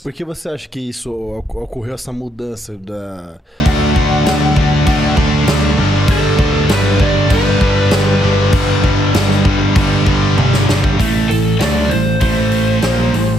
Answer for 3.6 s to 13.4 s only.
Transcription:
<<
  \new Staff \with { instrumentName = "Lead electric guitar" } { \time 4/4 \key g \major \tempo 4 = 98 fis''2. r4 | a'4 b'8 d''8 b'2~ | b'2. r4 | r8 a'8 d''8 c''8 c''2 | }
  \new Staff \with { instrumentName = "Distorted electric guitar" } { \clef bass \time 4/4 \key g \major <d a d'>8 <d a d'>8 <d a d'>8 <d a d'>8 <d a d'>8 <d a d'>8 <d a d'>8 <g, d g>8 | <g, d g>8 <g, d g>8 <g, d g>8 <g, d g>8 <g, d g>8 <g, d g>8 <g, d g>8 <g, d g>8 | <g, d g>8 <g, d g>8 <g, d g>8 <g, d g>8 <g, d g>8 <g, d g>8 <g, d g>8 <g, d g>8 | <a, e a>8 <a, e>8 <d a d'>8 <a, e>8 <a, e a>4 <bes, f bes>8 <a, e>8 | }
  \new Staff \with { instrumentName = "Distorted electric guitar" } { \clef bass \time 4/4 \key g \major <d a d'>8 <d a d'>8 <d a d'>8 <d a d'>8 <d a d'>8 <d a d'>8 <d a d'>8 <g, d g>8 | <g, d g>8 <g, d g>8 <g, d g>8 <g, d g>8 <g, d g>8 <g, d g>8 <g, d g>8 <g, d g>8 | <g, d g>8 <g, d g>8 <g, d g>8 <g, d g>8 <g, d g>8 <g, d g>8 <g, d g>8 <g, d g>8 | <a, e a>8 <a, e>8 <d a d'>8 <a, e>8 <a, e a>4 <bes, f bes>8 <a, e>8 | }
  \new Staff \with { instrumentName = "Overdriven electric guitar" } { \clef bass \time 4/4 \key g \major <d a d'>2 <d a d'>8 <d a d'>4 <g, d g>8~ | <g, d g>2 <g, d g>8 <g, d g>4 <g, d g>8~ | <g, d g>2 <g, d g>8 <g, d g>4 r8 | r1 | }
  \new Staff \with { instrumentName = "Picked electric bass" } { \clef bass \time 4/4 \key g \major d,8 d,8 d,8 d,8 d,8 d,8 d,8 g,,8 | g,,8 d,8 g,,8 g,,8 g,,8 g,,8 g,,8 g,,8 | g,,8 g,,8 g,,8 g,,8 g,,8 g,,8 g,,8 g,,8 | a,,8 a,,8 d,8 a,,8 a,,4 bes,,8 a,,8 | }
  \new DrumStaff \with { instrumentName = "Drums" } \drummode { \time 4/4 <cymc bd>8 bd8 <cymc sn>8 bd8 <cymc bd>8 bd8 <cymc sn>4 | <cymc bd>8 bd8 <cymc sn>8 bd8 <cymc bd>8 bd8 <cymc sn>4 | <cymc bd>8 bd8 <cymc sn>16 sn16 bd8 <cymc bd>8 bd8 tommh16 sn16 sn16 bd16 | <hho bd>8 hho8 <hho sn>8 hho8 <hho bd>8 hho8 <hho sn>8 hho8 | }
>>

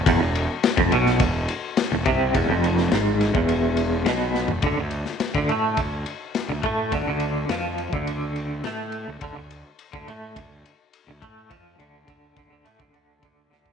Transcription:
<<
  \new Staff \with { instrumentName = "Clean electric guitar" } { \clef bass \time 4/4 \tempo 4 = 105 e,16 e,8 r8 f,16 b,8 e,8 r8. e,16 c8 | e,16 f,8. gis,8. e,4~ e,16 b,8. e,16 | d16 d8 r8 d16 a8 d8 r8. d16 a8 | d16 d8. f8. d4~ d16 a8. d16 |
d16 d8 r8 d16 a8 d8 r8. d16 a8 | f8 d8 d8 d16 d16 a16 d16 d8 d8 d8 | }
  \new Staff \with { instrumentName = "Fingered electric bass" } { \clef bass \time 4/4 e,,16 e,,8 r8 f,,16 b,,8 e,,8 r8. e,,16 c,8 | e,,16 f,,8. gis,,8. e,,4~ e,,16 b,,8. e,,16 | d,16 d,8 r8 d,16 a,8 d,8 r8. d,16 a,8 | d,16 d,8. f,8. d,4~ d,16 a,8. d,16 |
d,16 d,8 r8 d,16 a,8 d,8 r8. d,16 a,8 | f,8 d,8 d,8 d,16 d,16 a,16 d,16 d,8 d,8 d,8 | }
  \new DrumStaff \with { instrumentName = "Drums" } \drummode { \time 4/4 <bd cymr>8 cymr8 <cymr sn>16 bd16 cymr16 sn16 <bd cymr>8 cymr8 <cymr sn>8 <bd cymr>8 | <bd cymr>8 cymr16 sn16 <cymr sn>8 <cymr sn>16 bd16 cymr8 cymr8 <cymr sn>8 sn16 tomfh16 | <bd cymr>8 cymr16 sn16 <cymr sn>16 bd16 cymr8 <bd cymr>8 cymr8 <cymr sn>8 <bd cymr>8 | <bd cymr>8 cymr8 <cymr sn>8 cymr16 bd16 cymr8 cymr8 <cymr sn>8 cymr8 |
<bd cymr>8 cymr8 cymr16 bd16 cymr8 <bd cymr>8 cymr8 cymr8 <bd cymr>8 | <bd cymr>8 cymr8 <bd cymr>8 <bd cymr>8 cymr16 bd16 cymr8 <bd cymr>8 sn16 bd16 | }
>>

